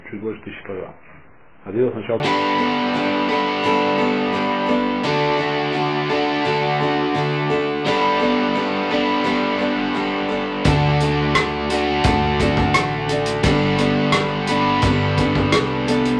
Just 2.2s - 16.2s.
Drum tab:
HH |----------------|----------------|----------------|x-x-x-x-x-x-x-xx|
SD |----------------|----------------|----------------|----r-------r---|
BD |----------------|----------------|----------------|o-------o-oo----|

HH |x-x-x-x-x-x-x-xx|
SD |----r-------r---|
BD |o-------o-oo----|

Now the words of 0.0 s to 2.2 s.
чуть больше тысячи килограмм. Отделил сначала